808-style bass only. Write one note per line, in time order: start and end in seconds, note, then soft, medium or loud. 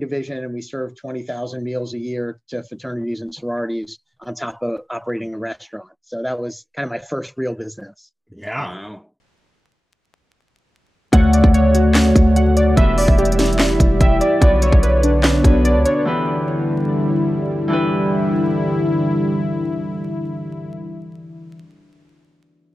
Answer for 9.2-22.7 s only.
11.13 11.42 D2 loud
11.44 12.13 D2 loud
12.16 12.75 D2 loud
12.77 13.07 E1 loud
13.08 13.77 E1 loud
13.80 14.00 E1 loud
14.01 14.20 E1 loud
14.42 14.71 B1 loud
14.72 15.42 B1 loud
15.44 15.77 B1 loud
15.75 15.85 C#2 loud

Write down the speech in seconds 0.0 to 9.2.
division and we served 20,000 meals a year to fraternities and sororities on top of operating a restaurant. So that was kind of my first real business. Yeah.